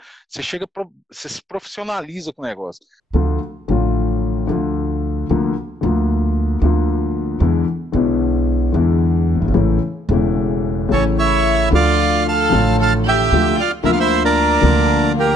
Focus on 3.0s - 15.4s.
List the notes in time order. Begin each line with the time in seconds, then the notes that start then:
3.13 D2 D3 F3 A3 F4
3.68 A1 A2 D3 F3 A3 F4
4.47 D2 D3 F3 A3
4.52 F4
5.29 D2 D3 F3 A#3 F4
5.81 D2 D3 F3 A#3
5.85 F4
6.62 D2 D3 F3 A#3 F4
7.40 E2 D3 E3 G#3 B3 E4
7.92 B1 B2 D3 G#3 B3
7.96 E4
8.72 E2 D3 E3 G#3 B3
8.76 E4
9.35 F#1
9.41 G1
9.48 G#1
9.54 A1 A2 C#3 E3 A3 E4
10.08 E1 E2 C#3 E3 A3
10.13 E4
10.88 A1 A2 C#3 E3 A3 E4
10.92 A1 C#4 A4 C#5
11.18 E4 C#5 E5
11.70 D2 D3 F3 A3 F4
11.75 D5 F5
12.28 A4 F5 A5
12.50 A1 A2 D3 F3 A3
12.54 F4
12.79 A4 F5 A5
13.06 G4 E5 G5
13.31 D2 D3 F3 A3 F4
13.56 F4 D5
13.60 F5
13.83 D2 D3 F3 A#3 E4 A#4 E5
13.87 F4
13.93 F5
13.98 E4 C5 E5
14.23 D4 A#4 D5
14.61 D2 D3 F3 A#3 F4
15.16 A#3 G4 A#4